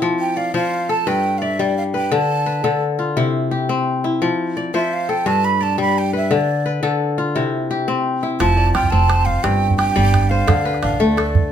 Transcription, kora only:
Already playing: C4 E4 G4
0.02 F3
0.37 D5
0.54 F3 C5
0.89 A4
1.07 G2 B4
1.42 D5
1.59 G3
1.94 B4
2.12 D3
2.46 B4
2.64 D3 A4
2.99 F4
3.17 C3 E4
3.51 G4
3.69 C4
4.04 E4
4.22 F3
4.57 D5
4.74 F3 C5
5.09 A4
5.26 G2 B4
5.61 D5
5.78 G3
6.13 B4
6.31 D3
6.66 B4
6.83 D3 A4
7.18 F4
7.36 C3 E4
7.71 G4
7.88 C4
8.23 E4
8.40 F3
8.57 D5
8.75 F4
8.92 C4
9.09 C5
9.44 G2
9.78 G4
9.96 G3 D5
10.31 C5
10.47 D3
10.65 B4
10.83 D4
11.00 A3
11.17 A4

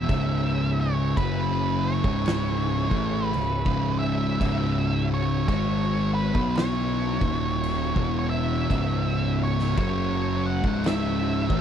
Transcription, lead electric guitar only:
Already playing: E5
0.81 C#5
1.17 B4
1.83 C#5
3.27 B4
3.99 E5
5.14 C#5
5.49 C#5
6.14 B4
6.56 C#5
8.19 C#5
8.30 E5
9.44 C#5
9.79 C#5
10.46 F#5
10.87 E5

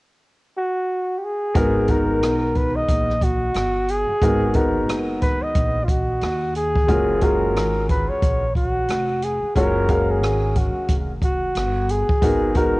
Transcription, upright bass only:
1.55 G#1
2.22 B1
2.89 A#1
3.55 G1
4.09 muted upright bass stroke
4.22 G#1
4.89 F#1
5.42 muted upright bass stroke
5.55 A#1
6.22 D#2
6.89 F#1
7.55 G#1
8.10 muted upright bass stroke
8.22 A#1
8.89 F1
9.43 muted upright bass stroke
9.56 F#1
10.23 G#1
10.75 muted upright bass stroke
10.89 F1
11.55 G1
12.09 muted upright bass stroke
12.22 G#1

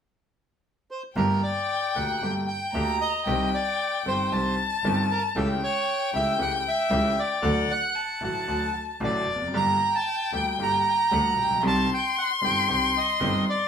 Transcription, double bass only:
1.16 G1
1.96 D2
2.22 G1
2.74 D2
3.27 C2
4.05 G1
4.32 C2
4.84 G1
5.36 C#2
6.14 C#2
6.39 C#2
6.91 C#2
7.44 D2
8.22 A1
8.48 D2
9.01 A1
9.27 F1
9.54 G1
10.33 D2
10.59 G1
11.12 D2
11.38 A#1
11.65 C2
12.43 G1
12.70 C2
13.22 G1

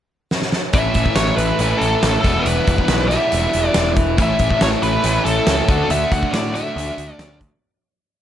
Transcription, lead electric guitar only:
0.74 E5
1.15 C#5
1.36 B4
1.78 A4
2.21 A4
2.40 A4 B4
3.08 E5
3.68 D5
4.23 E5
4.63 C#5
4.83 B4
5.25 A4
5.91 E5
6.12 F#5
6.31 D5
6.55 E5
7.14 D5

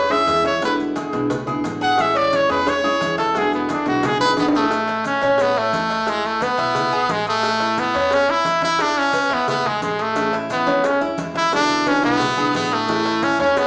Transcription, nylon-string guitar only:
0.10 G#3 C#4 E4
0.27 E3 G#3 C#4 E4
0.62 B2 D3 G#3 B3 E4
0.95 D3 G#3 B3 E4
1.13 D3 G#3 B3 E4
1.30 muted nylon-string guitar stroke
1.47 D3 G#3 B3 E4
1.64 D3 G#3 B3 E4
1.98 E3 G#3 C#4 E4
2.32 E3 G#3 C#4 E4
2.49 G#3 C#4 E4
2.67 muted nylon-string guitar stroke
2.84 G#3 C#4 E4
3.02 E3 G#3 C#4 E4
3.35 B2 D3 G#3 B3 E4
3.70 D3 G#3 B3 E4
3.86 D3 G#3 B3 E4
4.03 muted nylon-string guitar stroke
4.19 D3 G#3 B3 E4
4.36 D3 G#3 B3 E4
10.15 E3 C#4 E4
10.66 G#3 C#4 E4
10.83 muted nylon-string guitar stroke
11.01 G#3 C#4 E4
11.18 E3 G#3 C#4 E4
11.52 B2 D3 G#3 B3 E4
12.02 D3 G#3 B3 E4
12.20 muted nylon-string guitar stroke
12.37 D3 G#3 B3 E4
12.54 D3 G#3 B3 E4
12.88 E3 C#4 E4
13.39 G#3 C#4 E4
13.57 muted nylon-string guitar stroke

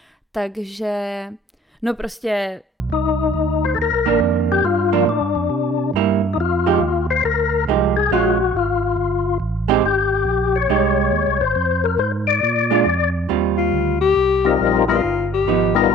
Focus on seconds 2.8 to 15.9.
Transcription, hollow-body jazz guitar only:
4.06 D#3 A#3 D4
4.93 F3 A#3 D4
5.96 G3 A#3 E4
6.66 F3 G#3 D#4 G4
7.68 F3 G#3 D#4 G4
8.12 G#3 C#4 F4
9.68 G#3 C4 D#4 G4
10.70 G#3 D#4 G4
12.71 G#3 D4 F4
13.29 D#3 G3 C4 F4
15.48 F3 B3 D#4

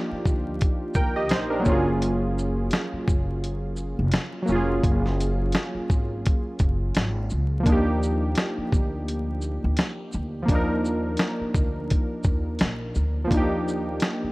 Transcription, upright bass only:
0.11 muted upright bass stroke
0.26 D2
0.96 D#2
1.31 A#1
1.66 F#1
2.93 muted upright bass stroke
3.08 F#1
3.99 F1
4.49 F1
4.84 F#1
5.75 muted upright bass stroke
5.91 G#1
6.60 F#1
6.96 G#1
7.32 C#2
7.67 D#2
8.58 muted upright bass stroke
8.73 D2
9.64 D2
10.14 D2
10.49 D#2
11.40 muted upright bass stroke
11.55 D2
12.25 D#2
12.61 A#1
12.96 D2
13.31 D#2
14.23 muted upright bass stroke

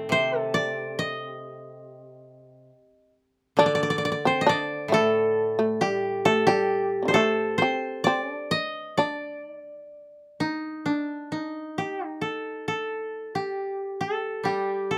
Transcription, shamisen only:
3.59 D4
4.25 C4
4.47 D4
4.92 A3
5.59 A3
5.82 G3
6.26 A3
6.48 G3
7.03 C3 D3
7.10 D#3 G3
7.15 A3
7.62 C4
8.07 C4
8.33 D4
8.99 D4

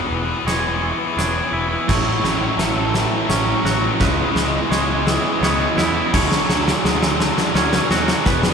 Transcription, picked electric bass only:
0.10 E1
0.45 E1
1.17 E1
1.52 E1
1.89 A1
2.23 A1
2.58 A1
3.29 A1
3.64 A1
4.00 C#2
4.36 C#2
4.71 C#2
5.42 C#2
5.77 E2
6.14 D2
6.49 D2
6.84 D2
7.54 D2
7.90 D#2
8.26 E1

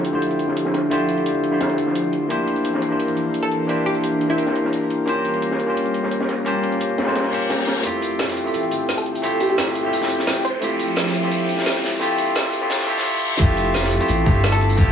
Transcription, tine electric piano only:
Already playing: D3 A3 E4 F4 G4 C5
0.12 D3 A3 E4 F4 G4 C5
0.89 D3 A3 E4 F4 G4 C5
1.50 D3 A3 E4 F4 G4 C5
2.28 A#3 D4 E4 G4 C5
2.89 A#3 D4 E4 G4 C5
3.67 A#3 D4 E4 G4 C5
4.28 A#3 D4 E4 G4 C5
5.06 A#3 C#4 F4 G4 C5
5.66 A#3 C#4 F4 G4 C5
6.44 A#3 C#4 F4 G4 C5
7.06 A#3 C#4 F4 G4 C5
7.31 A#3 C#4 F4 G4 C5
7.83 A3 C4 E4 F4 G4
8.44 A3 C4 E4 F4 G4
9.22 A3 C4 E4 F4 G4
9.83 A3 C4 E4 F4 G4
10.60 A3 C4 E4 F4 G4
11.21 A3 C4 E4 F4 G4
11.99 A3 C4 E4 F4 G4
12.61 A3 C4 E4 F4 G4
12.86 A3 C4 E4 F4 G4
13.38 A3 C4 E4 F4 G4
14.00 A3 C4 E4 F4 G4
14.25 A3 C4 E4 F4 G4
14.77 A3 C4 E4 F4 G4

